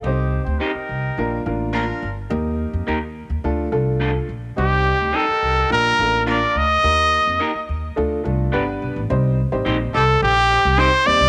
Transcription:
<<
  \new Staff \with { instrumentName = "Vibraphone" } { \time 4/4 \key c \dorian \tempo 4 = 106 r1 | r1 | r1 | r1 |
r4. a'8 r4 c''8 d''8 | }
  \new Staff \with { instrumentName = "Trumpet" } { \time 4/4 \key c \dorian r1 | r1 | g'4 a'4 bes'4 d''8 ees''8~ | ees''4. r2 r8 |
r4. a'8 g'4 c''8 d''8 | }
  \new Staff \with { instrumentName = "Horn section" } { \time 4/4 \key c \dorian <c' ees' g'>8. <ees' g' c''>16 <ees' g' bes'>4. r8 <d' f' bes'>8. r16 | r1 | <c' ees' g'>8. <ees' g' c''>16 <ees' g' bes'>4. r8 <d' f' bes'>8. r16 | r1 |
r4. <c' ees' g'>16 r16 <c' ees' g'>16 r16 <c' ees' g'>16 r16 <c' ees' g'>8. r16 | }
  \new Staff \with { instrumentName = "Clean electric guitar" } { \time 4/4 \key c \dorian r4 <g c' ees' g'>8 r4. <bes d' f' bes'>8 r8 | r4 <bes ees' g' bes'>8 r4. <a d' f' a'>8 r8 | r4 <g c' ees' g'>8 r4. <bes d' f' bes'>8 r8 | r4 <bes ees' g' bes'>8 r4. <b d' g' b'>8 r8 |
r4 <c' ees' g' c''>8 r4. <c' ees' g' c''>8 r8 | }
  \new Staff \with { instrumentName = "Upright piano" } { \time 4/4 \key c \dorian << { <a' f''>16 r2. r8. | r1 | r1 | r1 |
r1 | } \\ { <c' ees' g' c''>4~ <c' ees' g' c''>16 r8. <bes d' f' bes'>8 <bes d' f' bes'>4 r8 | <bes ees' g' bes'>4~ <bes ees' g' bes'>16 r8. <a d' f' a'>8 <a d' f' a'>4 r8 | <g c' ees' g'>4~ <g c' ees' g'>16 r8. <bes d' f' bes'>8 <bes d' f' a' bes'>4 r8 | <bes ees' g' bes'>4~ <bes ees' g' bes'>16 r8. <a d' f' a'>8 <a d' f' a'>8 <b d' g' b'>8. r16 |
<g c' ees' g' c''>8 r16 <g c' ees' g' c''>4~ <g c' ees' g' c''>16 r4. <g c' ees' g' c''>16 r16 | } >> }
  \new Staff \with { instrumentName = "Upright bass" } { \clef bass \time 4/4 \key c \dorian c,8. d,16 r8 c,8 bes,,8 a,,4 g,,8 | ees,8. f,16 ees,8. ees,16 d,8 c,4 bes,,8 | c,8. d,16 r8 c,8 bes,,8 a,,4 d,8 | ees,8. f,16 r8 ees,8 d,8 c,8 g,,8 b,,16 a,,16 |
c,8. a,,16 bes,,8 c,8 bes,,8. c,8 r16 ees,16 c,16 | }
>>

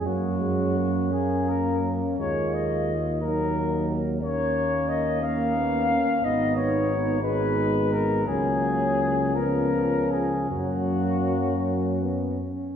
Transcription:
<<
  \new Staff \with { instrumentName = "Cornet" } { \time 6/8 \key fis \major \tempo 4. = 57 fis'4. gis'8 ais'8 r8 | cis''8 dis''4 ais'4 r8 | cis''4 dis''8 eis''4. | dis''8 cis''4 b'4 ais'8 |
gis'4. ais'4 gis'8 | fis'2~ fis'8 r8 | }
  \new Staff \with { instrumentName = "French horn section" } { \time 6/8 \key fis \major cis'2. | eis'4. dis'4. | cis'4. ais8 b8 cis'8 | dis'4. dis'4. |
cis'4. cis'4. | cis'2~ cis'8 r8 | }
  \new Staff \with { instrumentName = "Euphonium" } { \time 6/8 \key fis \major ais8 gis8 ais2 | ais4 r8 ais4. | ais4. cis'4. | b4. b4. |
ais4. b4. | ais4. ais8 b8 cis'8 | }
  \new Staff \with { instrumentName = "Trombone" } { \clef bass \time 6/8 \key fis \major fis4. ais4. | gis4 r8 fis4. | ais4. ais4. | b4. gis4. |
fis4. eis4. | fis2~ fis8 r8 | }
  \new Staff \with { instrumentName = "Tuba" } { \clef bass \time 6/8 \key fis \major fis,2. | dis,2.~ | dis,2~ dis,8 r8 | gis,,2. |
cis,2. | fis,2~ fis,8 r8 | }
>>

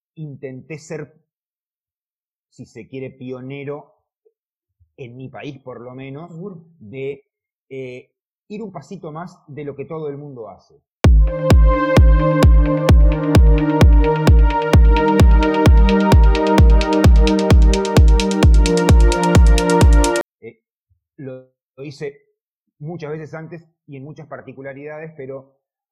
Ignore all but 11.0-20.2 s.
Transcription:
<<
  \new Staff \with { instrumentName = "Analog synth pad" } { \time 4/4 \key c \minor \tempo 4 = 130 << { c''1 | bes'1~ | bes'1~ | bes'1 |
bes'1 | } \\ { <ees d'>1~ | <ees d'>1 | <g ees'>1~ | <g ees'>1 |
<f d'>1 | } >> }
  \new DrumStaff \with { instrumentName = "Drums" } \drummode { \time 4/4 bd16 hh16 hh16 hh16 bd16 hh16 hh16 hh16 bd16 hh16 hh16 hh16 <hh bd>16 hh16 hh16 hh16 | bd16 hh16 hh16 hh16 <hh bd>16 hh16 hh16 hh16 <hh bd>16 hh16 hh16 hh16 <hh bd>16 hh16 hh16 hh16 | <hh bd>16 hh16 hh16 hh16 <hh bd>16 hh16 hh16 hh16 <hh bd>16 hh16 hh16 hh16 <hh bd>16 hh16 hh16 hh16 | <hh bd>16 hh16 hh16 hh16 <hh bd>16 hh16 hh16 hh16 <hh bd>16 hh16 hh16 hh16 <hh bd>16 hh16 hh16 hh16 |
<hh bd>16 hh16 hh16 hh16 <hh bd>16 hh16 hh16 hh16 <hh bd>16 hh16 hh16 hh16 <hh bd>16 hh16 hh16 hh16 | }
>>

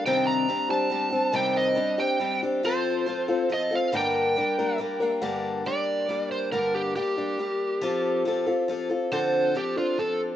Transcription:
<<
  \new Staff \with { instrumentName = "Electric slide guitar" } { \time 3/4 \key g \minor \tempo 4 = 139 g''8 bes''4 a''4. | g''8 ees''4 g''4 r8 | c''2 ees''8 f''8 | g''2 r4 |
r4 d''4. c''8 | bes'8 g'8 g'2~ | g'4 r2 | c''4 g'8 f'8 a'8 r8 | }
  \new Staff \with { instrumentName = "Steel-string acoustic guitar" } { \time 3/4 \key g \minor <c ees g c' d' g'>4 <g c' d' g'>8 <g c' d' g'>8 <g c' d' g'>8 <g c' d' g'>8 | <c ees g c' d' g'>4 <g c' d' g'>8 <g c' d' g'>8 <g c' d' g'>8 <g c' d' g'>8 | <f c' f' a'>4 <f c' f' a'>8 <c' f' a'>8 <f c' f' a'>8 <c' f' a'>8 | <g, d g bes d' bes'>4 <g bes d' bes'>8 <g bes d' bes'>8 <g bes d' bes'>8 <g bes d' bes'>8 |
<g, d g bes d' g'>4 <g bes d' g'>4 <g bes d' g'>4 | <g, d g bes d' g'>4 <g bes d' g'>8 <g bes d' g'>8 <g bes d' g'>4 | <f c' f' a'>4 <f c' f' a'>8 <c' f' a'>8 <f c' f' a'>8 <c' f' a'>8 | <d f c' d' a'>4 <f c' d' a'>8 <c' d' a'>8 <f c' d' a'>4 | }
>>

